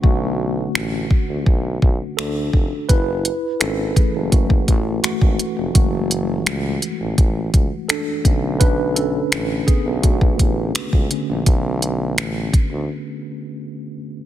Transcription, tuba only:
\new Staff \with { instrumentName = "Tuba" } { \clef bass \time 4/4 \key b \dorian \tempo 4 = 84 b,,4 a,,8 r16 d,16 b,,8 b,,16 r16 d,8 eis,,16 r16 | fis,,8 r8 gis,,8 r16 fis,,8. a,,8 gis,,16 gis,,16 r16 eis,,16 | fis,,4 cis,8 r16 a,,16 a,,8 cis,16 r8. b,,8~ | b,,4 a,,8 r16 b,,8. a,,8 cis,16 cis,16 r16 ais,,16 |
b,,4 a,,8 r16 d,16 r2 | }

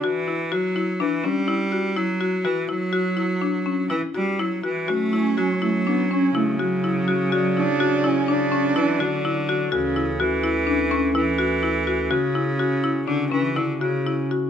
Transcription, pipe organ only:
<<
  \new Staff \with { instrumentName = "Pipe organ" } { \time 5/4 \key d \major \tempo 4 = 124 r1 r4 | r1 r4 | cis'1~ cis'4 | d''1~ d''4 |
cis'1~ cis'4~ | cis'1~ cis'4 | }
  \new Staff \with { instrumentName = "Pipe organ" } { \clef bass \time 5/4 \key d \major r1 r4 | r1 r4 | <fis fis'>1~ <fis fis'>4~ | <fis fis'>1~ <fis fis'>4 |
<d, e a'>1~ <d, e a'>4 | <cis fis'>1~ <cis fis'>4 | }
>>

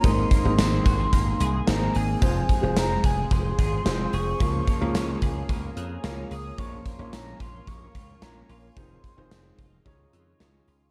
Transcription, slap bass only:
\new Staff \with { instrumentName = "Slap bass" } { \clef bass \time 4/4 \key des \major \tempo 4 = 110 aes,,8 r16 aes,,16 aes,,8 aes,,8 aes,,8 c,8 aes,,8 aes,,8 | f,,8 r16 f,,16 f,,8 f,,8 f,,8 aes,,8 f,,8 f,,8 | des,8 r16 des,16 des,8 des,8 des,8 f,8 des,8 des,8 | bes,,8 r16 bes,,16 bes,,8 bes,,8 bes,,8 des,8 bes,,8 bes,,8 |
f,,8 r16 f,,16 f,,8 f,,8 des,8 f,8 des,8 des,8 | }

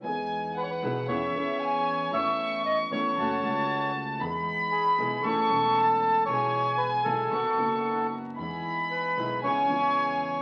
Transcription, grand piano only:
\new Staff \with { instrumentName = "Grand piano" } { \clef bass \time 4/4 \key e \major \tempo 4 = 115 <e, e b dis' gis'>4. <b,, b, e b dis' gis'>8 <e, e b cis' gis'>8 <e, e b cis' gis'>4. | <e, e a cis' a'>4. <e, e a cis' a'>8 <fis, fis a cis' a'>8 <cis, cis fis a cis' a'>4. | <e, e b dis' gis'>4. <b,, b, e b dis' gis'>8 <a,, a, e a cis' gis'>8 <e,, e, e a cis' a'>4. | <b,, b, e gis b gis'>4. <b,, b, e gis b gis'>8 <b,, b, dis fis b fis'>8 <fis,, fis, dis fis b fis'>4. |
<e, e gis b dis' e'>4. <b,, b, dis gis b e'>8 <e, cis e gis e'>8 <e, cis e gis e'>4. | }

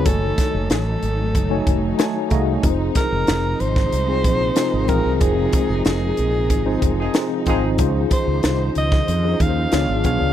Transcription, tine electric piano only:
\new Staff \with { instrumentName = "Tine electric piano" } { \time 4/4 \key f \phrygian \tempo 4 = 93 <a ees' ges' des'' aes''>4.~ <a ees' ges' des'' aes''>16 r8 <a ees' ges' des'' aes''>8. <a ees' ges' des'' aes'' a''>8 <a ees' ges' aes' ees'' f''>8 | <c' ees' f' aes' bes' c''>4.~ <c' ees' f' aes' bes' c''>16 r8 <c' ees' f' aes' c''>8. <c' ees' f' aes' bes'>8 <c' ees' f' aes' bes'>8 | <c' ees' f' ges' aes' c''>4.~ <c' ees' f' ges' aes' c''>16 r8 <c' ees' f' aes' c''>8. <c' ees' f' aes' c''>8 <c' ees' f' aes' c''>8 | <des' ees' f' aes' c''>4.~ <des' ees' f' aes' c''>16 r8 <des' ees' f' aes' c''>8. <ces' d' f' aes' des''>8 <ces' d' f' aes' des''>8 | }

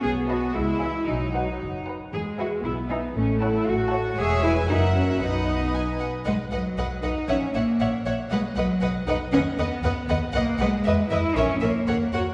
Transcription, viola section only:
\new Staff \with { instrumentName = "Viola section" } { \time 2/4 \key fis \dorian \tempo 4 = 117 b4 gis8 e8 | fis4. r8 | gis4 b4 | a2 |
\key b \major gis4 fis4 | dis'4. r8 | b'8 b'8 b'8 b'8 | cis''8 cis''8 cis''8 cis''8 |
b'8 b'8 b'8 b'8 | b'8 b'8 b'8 b'8 | b'8 b'8 b'8 b'8 | ais'8 ais'8 ais'8 ais'8 | }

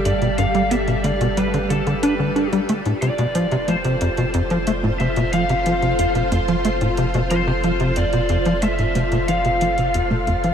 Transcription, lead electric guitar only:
\new Staff \with { instrumentName = "Lead electric guitar" } { \time 4/4 \key f \lydian \tempo 4 = 91 d''8 f''8 e''8 d''8 b'8 a'8 b'8. r16 | r8 d''4 c''2 e''8 | f''4. r4. c''4 | d''4 e''4 f''2 | }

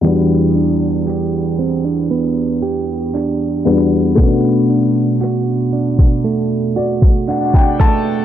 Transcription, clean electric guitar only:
\new Staff \with { instrumentName = "Clean electric guitar" } { \time 4/4 \key e \minor \tempo 4 = 58 <e g'>8 d'8 g'8 c'16 d'16 b8 g'8 d'8 b8 | <b, fis'>8 d'8 fis'8 d'8 a8 fis'8 d'8 a8 | }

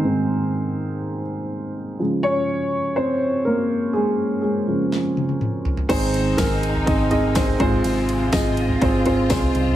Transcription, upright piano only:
<<
  \new Staff \with { instrumentName = "Upright piano" } { \time 4/4 \key aes \major \tempo 4 = 123 <ees ees'>2~ <ees ees'>8 r4. | r8 <des' des''>4. <c' c''>4 <bes bes'>4 | <aes aes'>4 <aes aes'>4 r2 | <c' ees' aes' c''>4 <c' ees' aes' bes'>4 <c' ees' aes' ees''>8 <c' ees' aes' ees''>8 <c' ees' aes' c''>8 <c' f' aes' c''>8~ |
<c' f' aes' c''>4 <c' f' aes' ees''>4 <c' f' aes' c''>8 <c' f' aes' c''>8 <c' f' aes' c''>4 | }
  \new Staff \with { instrumentName = "Upright piano" } { \clef bass \time 4/4 \key aes \major <aes, ees c'>1 | <des f aes>1 | r4. <des f aes>4. r4 | <aes, ees>4. r2 <aes, aes>8~ |
<aes, aes>4 r2. | }
>>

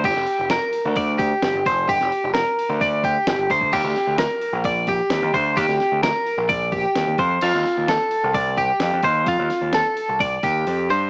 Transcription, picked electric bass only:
\new Staff \with { instrumentName = "Picked electric bass" } { \clef bass \time 4/4 \key g \minor \tempo 4 = 130 g,,16 f,,16 r16 f,,8 r8 d,4~ d,16 g,,16 g,,16 f,,8 | g,,16 f,,16 r16 f,,8 r8 d,4~ d,16 g,,16 g,,16 d,8 | ees,16 d,16 r16 d,8 r8 bes,,4~ bes,,16 ees,16 ees,16 d,8 | ees,16 d,16 r16 d,8 r8 bes,,4~ bes,,16 ees,16 ees,16 f,8 |
f,16 ees,16 r16 ees,8 r8 c,4~ c,16 f,16 f,16 ees,8 | f,16 ees,16 r16 ees,8 r8 c,8. ees,8 f,8 g,8 | }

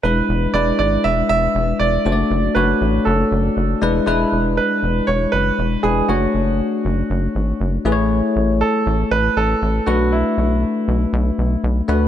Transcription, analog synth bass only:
\new Staff \with { instrumentName = "Analog synth bass" } { \clef bass \time 4/4 \key e \mixolydian \tempo 4 = 119 e,,8 e,,8 e,,8 gis,,8 e,,8 e,,8 e,,8 e,,8 | fis,,8 fis,,8 fis,,8 a,,8 fis,,8 fis,,8 fis,,8 e,,8 | e,,8 e,,8. r16 e,,8 e,,8 fis,,8 e,,8 e,,8 | fis,,8 fis,,8. r16 fis,,8 fis,,8 gis,,8 fis,,8 a,,8~ |
a,,8 a,,8. r16 a,,8 a,,8 a,,8 a,,8 b,,8~ | b,,8 b,,8. r16 b,,8 b,,8 b,,8 b,,8 d,8 | }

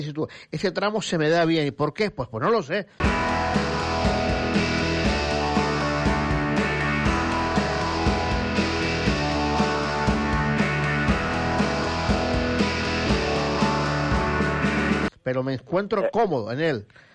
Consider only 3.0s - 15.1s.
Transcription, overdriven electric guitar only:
\new Staff \with { instrumentName = "Overdriven electric guitar" } { \time 4/4 \key e \mixolydian \tempo 4 = 119 <e gis b e'>4 <e gis b e'>8 <gis b e'>4. <e gis b e'>8 <gis b e'>8 | <d a d' fis'>4 <d a d' fis'>8 <a d' fis'>4. <d a d' fis'>8 <a d' fis'>8 | <e gis b e'>4 <e gis b e'>8 <gis b e'>4. <e gis b e'>8 <gis b e'>8 | <d a d' fis'>4 <d a d' fis'>8 <a d' fis'>4. <d a d' fis'>8 <a d' fis'>8 |
<e gis b e'>4 <e gis b e'>8 <gis b e'>4. <e gis b e'>8 <gis b e'>8 | <d fis a d'>4 <d fis a d'>8 <fis a d'>4. <d fis a d'>8 <fis a d'>8 | }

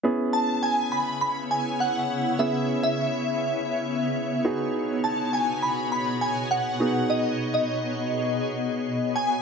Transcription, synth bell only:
\new Staff \with { instrumentName = "Synth bell" } { \time 4/4 \key cis \minor \tempo 4 = 102 r8 a''8 gis''8 b''8 b''8 gis''8 fis''4 | e''8. e''2~ e''8. r8 | r8 a''8 gis''8 b''8 b''8 gis''8 fis''4 | dis''8. dis''2~ dis''8. gis''8 | }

